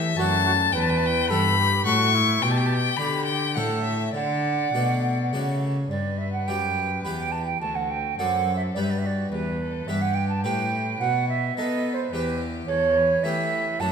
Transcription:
Already playing: harpsichord E3, cello E3, violin E5
0.16 cello F#2, harpsichord F#2 A3 D4 F#4, flute F#4, violin A5
0.45 flute F#4
0.73 cello E2, harpsichord E2, flute B4, violin G5
0.82 violin A5
0.90 violin G5
0.97 violin A5
1.06 violin G5
1.30 cello G2, harpsichord G2 B3 E4 G4, flute A4, violin B5
1.59 flute G4
1.85 cello A2, harpsichord A2 A3 E4 A4, flute F#4, violin C#6
2.15 flute E4
2.42 harpsichord B2, cello B2, flute G4, violin G5
2.51 violin A5
2.58 violin G5
2.66 violin A5
2.74 violin G5
2.97 harpsichord D3 G4 D5, cello D3, flute G4, violin B5
3.25 violin G5
3.54 harpsichord A2 A3 G4 C#5, cello A2, flute A4, violin F#5
3.84 violin E5
4.14 harpsichord D3, cello D3, violin D5, flute F#5
4.74 cello B2, harpsichord B2 A3 F#4 D5
5.32 cello C#3, harpsichord C#3 A3 F#4 D5
5.90 cello G2, harpsichord G2, violin B4, flute D5
6.18 flute E5
6.33 flute F#5
6.47 cello F#2, harpsichord F#2 B3 G4 D5, flute G5
7.03 harpsichord E2 B3 G4 D5, cello E2, flute B5
7.19 flute G5
7.32 flute A5
7.46 flute G5
7.61 harpsichord D2, cello D2, violin F#4, flute A5
7.75 flute F#5
7.90 flute G5
8.18 cello F#2, harpsichord F#2 C4 A4 D5, violin A4, flute F#5
8.57 flute E5
8.74 cello G2, harpsichord G2 B3 G4 B4, violin B4, flute D5
8.82 flute E5
8.90 flute D5
8.99 flute E5
9.04 violin F#4, flute D5
9.30 cello E2, harpsichord E2, violin G4, flute B4
9.62 violin A4
9.87 cello G2, harpsichord G2 B3 G4 B4, violin G4, flute E5
10.02 flute F#5
10.14 flute G5
10.29 flute A5
10.44 cello A2, harpsichord A2 B3 G4 B4, violin B4, flute G5
10.99 cello B2, harpsichord B2, flute F#5
11.29 flute E5
11.57 cello B3, harpsichord B3 D#4 A4, violin B4, flute D#5
11.94 flute C5
12.11 cello E2, harpsichord E2 B3 E4 G4, violin G4, flute B4
12.67 harpsichord E2, cello E2, violin A4, flute C#5
12.98 violin B4
13.24 harpsichord E3 A3 E4 G4, cello E3, flute E5
13.80 harpsichord F#2 A3 D4 F#4, cello F#2, violin A4, flute A5

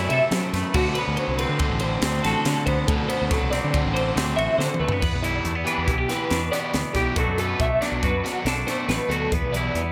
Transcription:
Already playing: clean electric guitar F#2 F#3 A3 E4 A4, overdriven electric guitar F#3 A3 C#4 F#4
0.09 fingered electric bass C3, clean electric guitar A4 E5, ride
0.31 clean electric guitar F#2 C5, fingered electric bass F#3, snare, ride
0.53 fingered electric bass F#2, clean electric guitar A3 B4, snare, ride
0.74 fingered electric bass D2, overdriven electric guitar D3 A3 C4 F#4, clean electric guitar D3 F#4, kick, crash
0.94 clean electric guitar B4, ride
0.99 clean electric guitar B3
1.07 fingered electric bass D2
1.16 clean electric guitar F#3 C5, ride
1.28 fingered electric bass C2
1.38 clean electric guitar C4 B4, ride
1.49 fingered electric bass D3
1.59 overdriven electric guitar D3 A3 C4 F#4, clean electric guitar A4, kick, ride
1.70 fingered electric bass A1
1.80 clean electric guitar D3 C5, ride
2.02 fingered electric bass D2, clean electric guitar C4, snare, ride
2.23 fingered electric bass A1, clean electric guitar F#4 A4, snare, ride
2.45 fingered electric bass D3, clean electric guitar D3, snare, ride
2.66 fingered electric bass D2, clean electric guitar B3 C5, kick, ride
2.87 fingered electric bass D2, overdriven electric guitar D3 A3 C4 F#4, clean electric guitar D3 A4, kick, ride
3.08 clean electric guitar B3 C5, ride
3.22 fingered electric bass D2
3.30 clean electric guitar F#3 A4, kick, snare, ride
3.42 fingered electric bass C2
3.51 clean electric guitar C4 D5, snare, ride
3.64 fingered electric bass D3
3.73 overdriven electric guitar D3 A3 C4 F#4, kick, ride
3.85 fingered electric bass A1
3.93 clean electric guitar D3 C5, ride
4.15 fingered electric bass D2, clean electric guitar C4 D5, snare, ride
4.36 fingered electric bass A1, clean electric guitar F#4 E5, ride
4.57 fingered electric bass D3, clean electric guitar D3 C5, snare
4.74 mid tom
4.79 fingered electric bass D2, clean electric guitar A3 B4
4.88 clean electric guitar B3, floor tom
5.00 clean electric guitar E2 B3 B4, fingered electric bass E2, kick, crash
5.13 fingered electric bass B1
5.22 overdriven electric guitar E3 B3 E4 G4, clean electric guitar E4 D5, closed hi-hat
5.45 fingered electric bass E2, clean electric guitar A3, closed hi-hat
5.55 clean electric guitar B3
5.65 clean electric guitar E3 D4 B4, overdriven electric guitar E3 B3 E4 G4, closed hi-hat
5.78 fingered electric bass E2
5.86 fingered electric bass B1, clean electric guitar E4 G4, kick, closed hi-hat
5.98 clean electric guitar G4
6.09 overdriven electric guitar E3 B3 E4 G4, clean electric guitar B4, snare, closed hi-hat
6.30 fingered electric bass E2, clean electric guitar B2 D4, snare, closed hi-hat
6.51 overdriven electric guitar E3 B3 E4 G4, clean electric guitar B3 D5, snare, closed hi-hat
6.73 fingered electric bass D2, clean electric guitar E2 B3, snare, closed hi-hat
6.93 fingered electric bass B1, overdriven electric guitar E3 B3 E4 G4, clean electric guitar G4, kick, snare, closed hi-hat
7.16 fingered electric bass B1, clean electric guitar B2 F#3 A3 D4 F#4 A4, kick, closed hi-hat
7.27 fingered electric bass F#2
7.37 overdriven electric guitar F#3 B3 D4 F#4, clean electric guitar A4 B4, closed hi-hat
7.60 fingered electric bass B1, clean electric guitar A3 E5, kick, closed hi-hat
7.81 clean electric guitar F#3 D4 D5, overdriven electric guitar F#3 B3 D4 F#4, snare, closed hi-hat
7.92 fingered electric bass B1
8.03 fingered electric bass F#2, clean electric guitar F#4 B4, kick, closed hi-hat
8.24 overdriven electric guitar F#3 B3 D4 F#4, clean electric guitar F#4, snare, closed hi-hat
8.45 fingered electric bass B1, clean electric guitar F#2 D4 A4, snare, closed hi-hat
8.67 overdriven electric guitar F#3 B3 D4 F#4, clean electric guitar A3 C5, snare, closed hi-hat
8.88 fingered electric bass A1, clean electric guitar B2 A3 B4, snare, closed hi-hat
9.08 fingered electric bass D2, overdriven electric guitar F#3 B3 D4 F#4, clean electric guitar F#4 A4, closed hi-hat
9.31 fingered electric bass E2, clean electric guitar E2 B3 B4, kick, closed hi-hat
9.42 fingered electric bass B1
9.52 overdriven electric guitar E3 G3 B3 E4, clean electric guitar D5, closed hi-hat
9.56 clean electric guitar E4
9.74 fingered electric bass E2, clean electric guitar B3, closed hi-hat

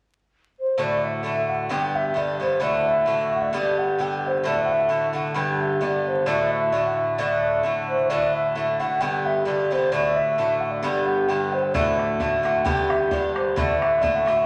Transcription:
0.60 flute C5
0.78 bouzouki A2 D3 A3 F#4
0.82 flute D5
1.04 flute E5
1.23 bouzouki A2 D3 A3 F#4
1.49 flute F#5
1.69 bouzouki G2 D3 B3 G4, flute G5
1.96 flute E5
2.14 bouzouki G2 D3 B3 G4, flute D5
2.40 bouzouki G2 D3 B3 G4, flute C5
2.60 bouzouki A2 D3 A3 F#4, flute D5
2.88 flute E5
3.06 bouzouki A2 D3 A3 F#4
3.32 flute F#5
3.42 flute D5
3.53 bouzouki G2 D3 B3 G4, flute D5
3.78 flute F#5
3.99 bouzouki G2 D3 B3 G4, flute G5
4.27 flute C5
4.44 bouzouki A2 D3 A3 F#4
4.48 flute D5
4.64 flute F#5
4.72 flute E5
4.89 bouzouki A2 D3 A3 F#4
5.13 bouzouki A2 D3 A3 F#4, flute F#5
5.35 bouzouki G2 D3 B3 G4, flute G5
5.61 flute E5
5.81 bouzouki G2 D3 B3 G4, flute D5
6.08 flute C5
6.26 bouzouki A2 D3 A3 F#4, flute D5
6.51 flute E5
6.72 bouzouki A2 D3 A3 F#4, flute D5
6.85 flute F#5
6.98 flute E5
7.18 bouzouki A2 D3 A3 F#4, flute D5
7.63 bouzouki A2 D3 A3 F#4
7.88 flute C5
8.09 bouzouki A2 D3 A3 F#4, flute D5
8.34 flute E5
8.55 bouzouki A2 D3 A3 F#4
8.80 bouzouki A2 D3 A3 F#4, flute F#5
9.00 bouzouki G2 D3 B3 G4, flute G5
9.26 flute E5
9.45 bouzouki G2 D3 B3 G4, flute D5
9.70 bouzouki G2 D3 B3 G4, flute C5
9.92 bouzouki A2 D3 A3 F#4, flute D5
10.16 flute E5
10.38 bouzouki A2 D3 A3 F#4
10.60 flute F#5
10.70 flute D5
10.81 bouzouki G2 D3 B3 G4, flute D5
11.06 flute F#5
11.29 bouzouki G2 D3 B3 G4, flute G5
11.53 flute C5
11.73 bouzouki A2 D3 A3 F#4, flute D5, bodhran
11.98 flute E5, bodhran
12.20 bouzouki A2 D3 A3 F#4, bodhran
12.43 bouzouki A2 D3 A3 F#4, flute F#5, bodhran
12.64 bouzouki G2 D3 B3 G4, flute G5, bodhran
12.90 flute E5, bodhran
13.11 bouzouki G2 D3 B3 G4, flute D5, bodhran
13.36 flute C5, bodhran
13.56 bouzouki A2 D3 A3 F#4, flute D5, bodhran
13.82 flute E5, bodhran
14.01 bouzouki A2 D3 A3 F#4, flute D5, bodhran
14.15 flute F#5
14.26 bouzouki A2 D3 A3 F#4, flute E5, bodhran

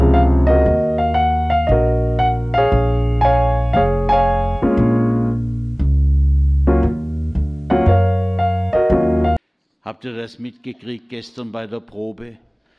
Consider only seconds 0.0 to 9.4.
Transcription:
Already playing: upright bass C#2, grand piano G#4 C#5 F5
0.01 grand piano C3 C#3 F3 G#3
0.14 grand piano F5
0.47 grand piano F#4 A#4 D#5
0.66 upright bass D#2
0.98 grand piano F5
1.14 grand piano F#5
1.50 grand piano F5
1.67 upright bass A#1, grand piano D#5
1.71 grand piano F#4 A#4
2.19 grand piano F#5
2.54 grand piano G#4 F5
2.58 grand piano C#5
2.72 upright bass A#1
3.21 grand piano C#5 F5 G#5
3.73 upright bass F1, grand piano G#4 C#5 F5
4.09 grand piano C#5 F5 G#5
4.62 grand piano G#3 A#3 C#4 F4, muted upright bass stroke
4.77 upright bass A#1
5.79 upright bass C#2
6.67 grand piano F#3 A#3 C#4 F4
6.83 upright bass D#2
7.35 upright bass D2
7.70 grand piano F#3 A#3 C#4 F4 F#5
7.86 upright bass F#2, grand piano A#4 C#5 F5
8.39 grand piano F5
8.73 grand piano F#4 A#4 D#5, muted upright bass stroke
8.90 upright bass D#2, grand piano F#3 A#3 C#4 F4
9.24 grand piano F5

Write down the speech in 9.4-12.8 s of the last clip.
Habt ihr das mitgekriegt gestern bei der Probe?